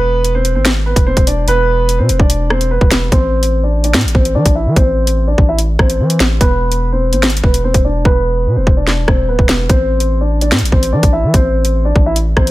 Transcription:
0.00 0.57 E1 loud
0.00 0.32 B3 loud
0.00 0.31 B4 loud
0.24 closed hi-hat medium
0.35 0.53 C4 medium
0.35 0.53 C5 medium
0.45 closed hi-hat medium
0.55 0.94 G#1 loud
0.55 0.65 C4 medium
0.55 0.64 C5 medium
0.65 snare loud
0.65 closed hi-hat medium
0.86 1.04 B3 medium
0.86 1.04 B4 medium
0.96 1.16 E1 loud
0.96 kick loud
0.96 closed hi-hat medium
1.07 1.25 C4 medium
1.07 1.24 C5 medium
1.17 1.46 E1 loud
1.17 kick medium
1.17 closed hi-hat medium
1.27 1.45 D4 medium
1.27 1.45 D5 medium
1.27 closed hi-hat medium
1.48 2.01 E1 loud
1.48 1.97 B3 medium
1.48 1.96 B4 loud
1.48 closed hi-hat medium
1.89 closed hi-hat medium
1.99 2.11 B2 loud
1.99 2.17 C4 medium
1.99 2.17 C5 medium
2.09 2.19 E1 loud
2.09 closed hi-hat medium
2.19 2.79 E1 loud
2.19 2.49 D4 medium
2.19 2.48 D5 medium
2.19 kick loud
2.30 closed hi-hat medium
2.50 2.69 C4 medium
2.50 2.68 C5 medium
2.50 cross-stick loud
2.61 closed hi-hat medium
2.71 3.10 B3 medium
2.71 3.10 B4 medium
2.81 2.91 E1 loud
2.81 kick medium
2.91 3.11 E1 loud
2.91 snare loud
2.91 closed hi-hat medium
3.12 3.96 A1 loud
3.12 3.61 C4 medium
3.12 3.60 C5 loud
3.12 kick loud
3.12 closed hi-hat medium
3.43 closed hi-hat medium
3.63 3.82 D4 medium
3.63 3.81 D5 medium
3.84 3.93 D4 medium
3.84 3.93 D5 medium
3.84 closed hi-hat medium
3.94 4.06 A2 loud
3.94 snare loud
3.94 closed hi-hat soft
4.01 4.14 A1 loud
4.01 closed hi-hat medium
4.08 closed hi-hat medium
4.14 4.37 A1 loud
4.14 4.33 C4 medium
4.14 4.32 C5 medium
4.14 kick medium
4.25 closed hi-hat medium
4.35 4.45 E3 loud
4.35 4.53 D4 medium
4.35 4.53 D5 loud
4.46 4.68 A1 loud
4.46 kick medium
4.46 closed hi-hat medium
4.55 4.74 E4 medium
4.55 4.73 E5 medium
4.66 4.76 E3 loud
4.76 5.36 A1 loud
4.76 5.26 C4 medium
4.76 5.25 C5 loud
4.76 kick loud
4.76 closed hi-hat medium
5.07 closed hi-hat medium
5.28 5.46 D4 medium
5.28 5.45 D5 medium
5.38 5.78 A1 loud
5.38 kick loud
5.49 5.58 E4 medium
5.49 5.57 E5 medium
5.59 closed hi-hat medium
5.79 6.01 A1 loud
5.79 6.38 C4 medium
5.79 6.37 C5 medium
5.79 kick medium
5.79 cross-stick loud
5.90 closed hi-hat medium
6.00 6.19 E3 loud
6.10 closed hi-hat medium
6.20 6.40 A1 loud
6.20 snare loud
6.20 closed hi-hat medium
6.41 7.14 E1 loud
6.41 6.89 B3 medium
6.41 6.89 B4 loud
6.41 kick loud
6.41 closed hi-hat medium
6.72 closed hi-hat medium
6.92 7.11 C4 medium
6.92 7.10 C5 medium
7.13 7.42 G#1 loud
7.13 7.22 C4 medium
7.13 7.22 C5 medium
7.13 closed hi-hat medium
7.23 snare loud
7.23 closed hi-hat soft
7.30 closed hi-hat medium
7.37 closed hi-hat medium
7.43 7.73 E1 loud
7.43 7.62 B3 medium
7.43 7.61 B4 medium
7.43 kick medium
7.54 closed hi-hat medium
7.64 7.82 C4 medium
7.64 7.82 C5 medium
7.74 8.04 E1 loud
7.74 kick medium
7.74 closed hi-hat medium
7.85 8.03 D4 medium
7.85 8.02 D5 medium
8.05 8.48 E1 loud
8.05 8.54 B3 medium
8.05 8.54 B4 loud
8.05 kick loud
8.46 8.58 B2 loud
8.56 8.66 E1 loud
8.56 8.75 C4 medium
8.56 8.74 C5 medium
8.67 9.06 E1 loud
8.67 kick loud
8.77 9.06 D4 medium
8.77 9.06 D5 medium
8.87 snare medium
9.08 9.30 E1 loud
9.08 9.26 C4 medium
9.08 9.26 C5 medium
9.08 kick medium
9.08 cross-stick loud
9.28 9.38 D1 loud
9.28 9.68 B3 medium
9.28 9.67 B4 medium
9.39 9.48 E1 medium
9.39 kick medium
9.49 9.69 E1 loud
9.49 snare loud
9.70 10.53 A1 loud
9.70 10.18 C4 medium
9.70 10.18 C5 loud
9.70 kick loud
9.70 closed hi-hat medium
10.00 closed hi-hat medium
10.21 10.39 D4 medium
10.21 10.39 D5 medium
10.41 10.51 D4 medium
10.41 10.51 D5 medium
10.41 closed hi-hat medium
10.52 10.64 A2 loud
10.52 snare loud
10.52 closed hi-hat soft
10.59 10.72 A1 loud
10.59 closed hi-hat medium
10.65 closed hi-hat medium
10.72 10.94 A1 loud
10.72 10.90 C4 medium
10.72 10.90 C5 medium
10.72 kick medium
10.83 closed hi-hat medium
10.93 11.03 E3 loud
10.93 11.11 D4 medium
10.93 11.11 D5 medium
11.03 11.25 A1 loud
11.03 kick medium
11.03 closed hi-hat medium
11.13 11.31 E4 medium
11.13 11.31 E5 medium
11.24 11.33 E3 loud
11.34 11.93 A1 loud
11.34 11.83 C4 medium
11.34 11.83 C5 loud
11.34 kick loud
11.34 closed hi-hat medium
11.65 closed hi-hat medium
11.85 12.03 D4 medium
11.85 12.03 D5 medium
11.96 12.35 A1 loud
11.96 kick loud
12.06 12.15 E4 medium
12.06 12.15 E5 medium
12.16 closed hi-hat medium
12.37 12.51 A1 loud
12.37 12.51 C4 medium
12.37 12.51 C5 medium
12.37 kick medium
12.37 cross-stick loud
12.47 closed hi-hat medium

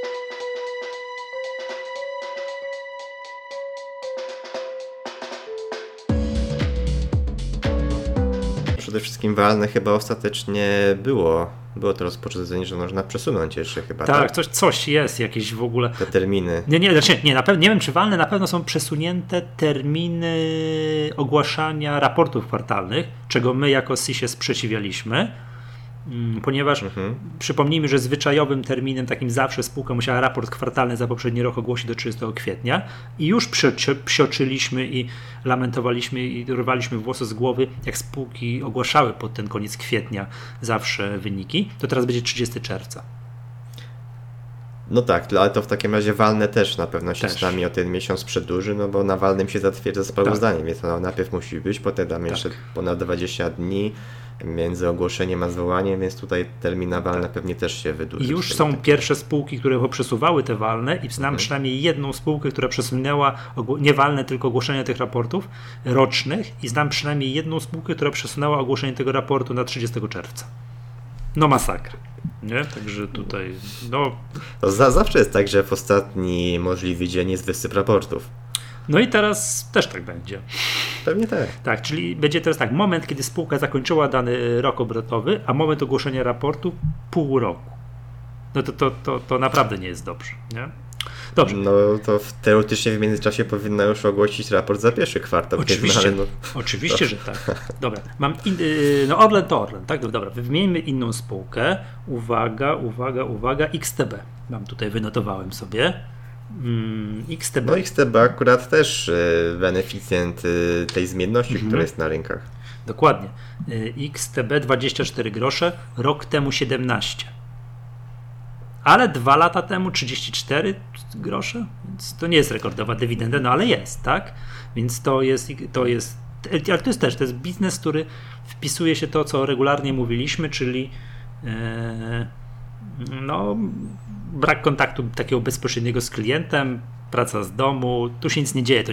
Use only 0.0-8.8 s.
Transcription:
0.00 0.17 B4 medium
0.00 6.11 B5 medium
0.00 snare medium
0.14 closed hi-hat medium
0.30 snare soft
0.40 0.62 B4 medium
0.40 closed hi-hat medium
0.55 snare soft
0.66 closed hi-hat medium
0.81 snare soft
0.92 closed hi-hat medium
1.17 closed hi-hat medium
1.33 1.45 C5 medium
1.44 closed hi-hat medium
1.59 snare soft
1.69 snare medium
1.69 closed hi-hat medium
1.85 closed hi-hat soft
1.95 2.17 C#5 medium
1.95 closed hi-hat medium
2.22 snare soft
2.22 closed hi-hat medium
2.36 2.49 C#5 medium
2.36 snare soft
2.48 closed hi-hat medium
2.62 2.90 C#5 medium
2.72 closed hi-hat medium
2.99 closed hi-hat medium
3.24 closed hi-hat medium
3.51 3.79 C#5 medium
3.51 closed hi-hat medium
3.77 closed hi-hat medium
4.02 4.31 C5 medium
4.02 closed hi-hat medium
4.17 snare soft
4.28 snare soft
4.28 closed hi-hat medium
4.44 snare soft
4.54 4.76 C5 medium
4.54 snare loud
4.54 closed hi-hat medium
4.80 closed hi-hat medium
5.05 snare loud
5.05 closed hi-hat medium
5.21 snare loud
5.21 closed hi-hat medium
5.31 snare medium
5.31 closed hi-hat medium
5.47 5.59 A4 medium
5.58 closed hi-hat medium
5.72 snare loud
5.72 closed hi-hat medium
5.98 closed hi-hat medium
6.09 7.62 A3 medium
6.09 7.62 D4 medium
6.09 6.31 B4 loud
6.09 7.62 C#5 medium
6.09 kick loud
6.09 closed hi-hat loud
6.09 closed hi-hat medium
6.09 crash loud
6.09 impact medium
6.24 high bongo medium
6.35 6.44 B1 loud
6.35 snare soft
6.35 closed hi-hat medium
6.35 open hi-hat loud
6.50 6.62 B4 medium
6.50 snare soft
6.50 closed hi-hat medium
6.50 high conga medium
6.61 kick loud
6.61 snare loud
6.61 clap loud
6.61 closed hi-hat medium
6.61 high bongo medium
6.76 7.06 B1 medium
6.76 7.04 B4 medium
6.76 closed hi-hat soft
6.87 closed hi-hat medium
6.87 open hi-hat loud
6.87 high bongo medium
6.87 high conga medium
7.02 closed hi-hat medium
7.12 kick loud
7.12 closed hi-hat medium
7.12 low conga medium
7.27 7.58 F#1 medium
7.27 closed hi-hat soft
7.27 high bongo medium
7.38 closed hi-hat medium
7.38 open hi-hat loud
7.53 closed hi-hat medium
7.53 high bongo medium
7.64 7.96 B1 medium
7.64 8.14 A3 medium
7.64 8.14 D4 medium
7.64 7.93 B4 medium
7.64 8.14 C#5 loud
7.64 kick loud
7.64 snare loud
7.64 clap loud
7.64 closed hi-hat medium
7.79 closed hi-hat soft
7.79 high conga medium
7.90 closed hi-hat medium
7.90 open hi-hat loud
7.90 high bongo medium
7.90 low conga loud
8.05 8.12 B1 medium
8.05 closed hi-hat medium
8.16 8.76 G3 medium
8.16 8.76 C4 medium
8.16 8.45 B4 medium
8.16 8.76 B4 medium
8.16 kick loud
8.16 closed hi-hat medium
8.16 high bongo medium
8.32 snare medium
8.42 8.51 A1 loud
8.42 closed hi-hat medium
8.42 open hi-hat loud
8.57 snare soft
8.57 closed hi-hat medium
8.57 high bongo medium
8.57 high conga loud
8.57 low conga medium
8.67 8.76 B4 medium
8.67 kick loud
8.67 snare loud
8.67 clap loud
8.67 closed hi-hat medium

